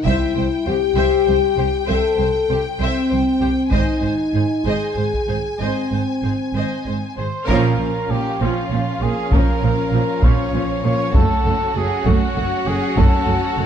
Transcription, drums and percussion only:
0.05 taiko
3.71 taiko
5.14 taiko
7.48 taiko
9.32 taiko
10.23 taiko
11.14 taiko
12.06 taiko
12.97 taiko

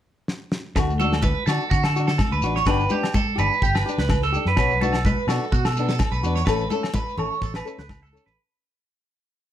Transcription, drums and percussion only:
0.28 snare
0.52 snare
0.76 kick, snare, muted conga, low agogo, shekere
0.90 shekere
1.00 high conga, shekere
1.13 snare, low agogo, shekere
1.22 kick, high conga, shekere
1.47 snare, low agogo, shekere
1.61 shekere
1.71 kick, muted conga, shekere
1.84 snare, low agogo, shekere
1.96 muted conga, shekere
2.08 snare, shekere
2.18 kick, snare, high conga, low agogo, shekere
2.32 shekere
2.42 muted conga, shekere
2.56 snare
2.65 kick, snare, muted conga, low agogo, shekere
2.79 shekere
2.89 high conga, shekere
3.03 snare, low agogo
3.14 kick, high conga, shekere
3.38 low conga, low agogo, shekere
3.53 shekere
3.62 kick, muted conga, shekere
3.75 snare, low agogo, shekere
3.87 muted conga, shekere
3.98 snare, shekere
4.09 kick, snare, high conga, low agogo, shekere
4.22 snare, shekere
4.34 muted conga, shekere
4.46 snare
4.56 kick, snare, muted conga, low agogo, shekere
4.71 shekere
4.82 high conga, shekere
4.93 snare, low agogo, shekere
5.05 kick, high conga, shekere
5.28 snare, low agogo, shekere
5.43 shekere
5.52 kick, muted conga, shekere
5.65 snare, low agogo, shekere
5.76 muted conga, shekere
5.89 snare, shekere
5.99 kick, snare, high conga, low agogo, shekere
6.13 shekere
6.23 muted conga, shekere
6.36 snare
6.47 kick, snare, muted conga, low agogo, shekere
6.61 shekere
6.70 high conga, shekere
6.83 snare, low agogo
6.94 kick, high conga, shekere
7.09 shekere
7.18 low conga, low agogo
7.33 shekere
7.42 kick, snare, muted conga, shekere
7.54 snare, low agogo, shekere
7.65 muted conga, shekere
7.79 snare, shekere
7.89 kick, snare, high conga, low agogo, shekere
8.06 shekere
8.17 shekere
8.26 snare

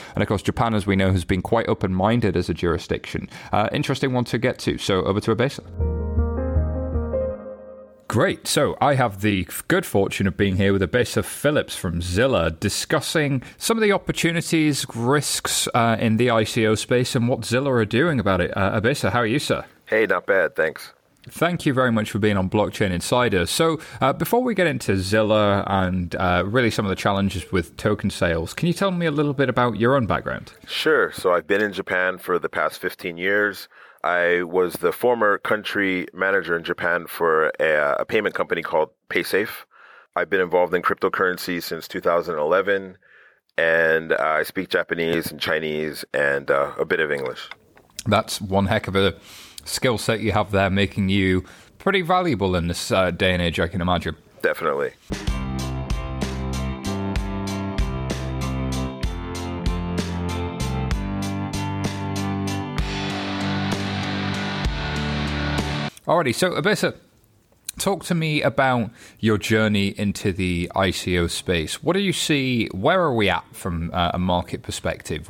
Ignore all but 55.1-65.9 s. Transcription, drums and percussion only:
55.12 snare
55.27 kick, closed hi-hat
55.59 closed hi-hat
55.90 kick, closed hi-hat
56.21 snare, closed hi-hat
56.53 closed hi-hat
56.85 closed hi-hat
57.16 kick, closed hi-hat
57.47 closed hi-hat
57.78 kick, closed hi-hat
58.10 snare, closed hi-hat
58.41 closed hi-hat
58.72 closed hi-hat
59.03 kick, closed hi-hat
59.35 closed hi-hat
59.66 kick, closed hi-hat
59.98 snare, closed hi-hat
60.29 closed hi-hat
60.60 closed hi-hat
60.91 kick, closed hi-hat
61.22 closed hi-hat
61.53 closed hi-hat
61.84 snare, closed hi-hat
62.16 closed hi-hat
62.47 closed hi-hat
62.78 kick, crash
63.10 ride
63.41 ride
63.72 snare, ride
64.03 ride
64.34 ride
64.65 kick, ride
64.96 ride
65.27 ride
65.58 snare, ride

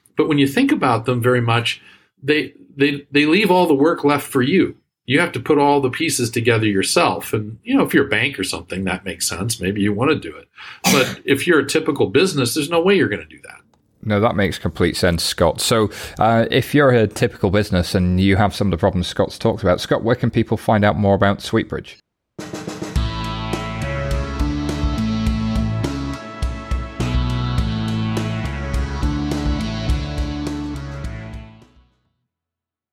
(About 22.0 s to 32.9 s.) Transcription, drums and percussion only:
22.39 snare
22.53 snare
22.67 snare
22.82 snare
22.95 kick, ride
23.24 ride
23.53 snare, ride
23.81 ride
24.11 kick, ride
24.39 kick, ride
24.69 snare, ride
24.83 kick
24.98 ride
25.26 kick, ride
25.55 kick, ride
25.84 snare, ride
26.13 ride
26.42 kick, ride
26.71 kick, ride
27.00 snare, ride
27.14 kick
27.30 ride
27.58 kick, ride
27.88 snare, ride
28.17 snare, ride
28.45 ride
28.74 kick, ride
29.02 kick, ride
29.31 snare, ride
29.46 kick
29.60 ride
29.89 kick, ride
30.18 kick, snare, ride
30.46 snare, ride
30.62 snare
30.76 ride
30.90 snare
31.04 kick, ride
31.33 kick, ride
31.62 snare, ride
31.76 kick
31.91 snare
32.05 floor tom

